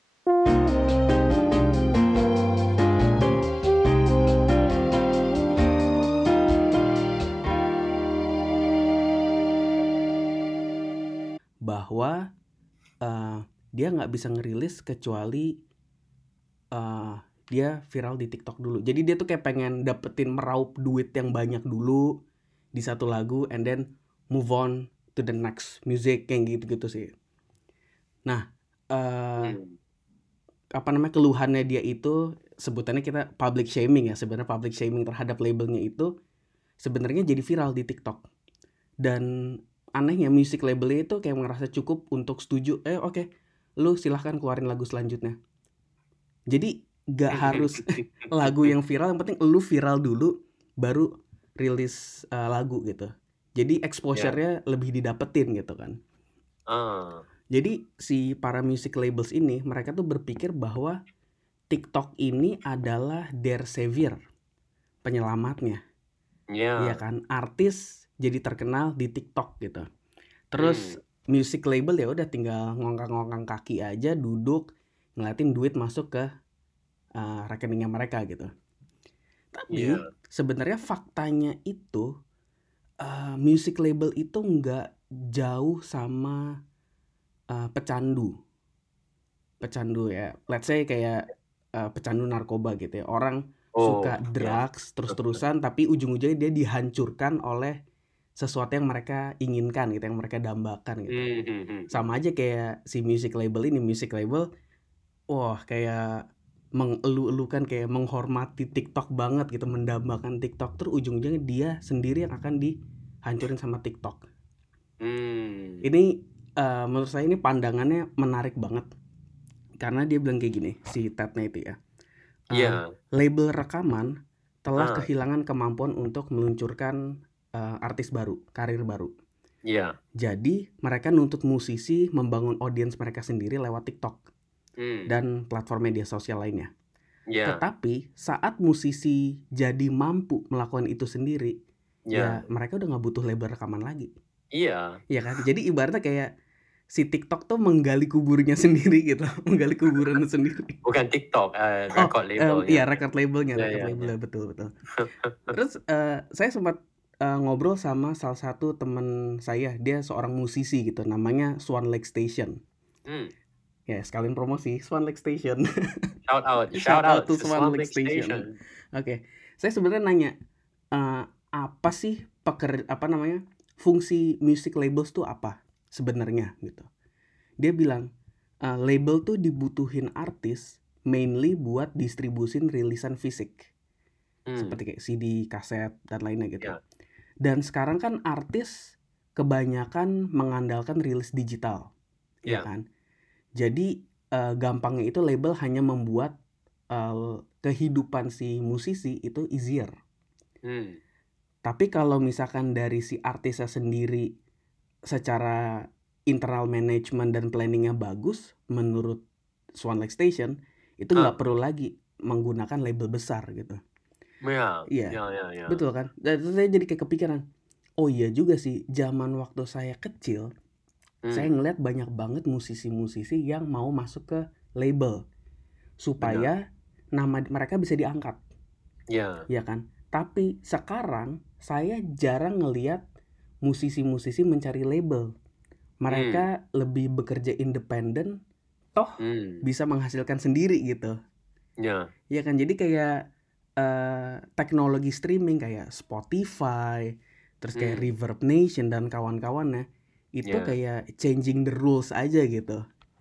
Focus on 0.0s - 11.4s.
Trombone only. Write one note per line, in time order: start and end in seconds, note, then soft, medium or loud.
0.26 0.70 F4 loud
0.69 1.34 C4 medium
1.32 1.77 D4 medium
1.75 1.98 C4 medium
1.96 2.80 A#3 medium
3.66 4.10 G4 loud
4.08 4.52 C4 medium
4.50 4.73 D4 medium
4.71 5.37 C4 medium
5.36 6.28 D4 medium
6.26 7.21 D#4 medium
7.47 11.38 D#4 medium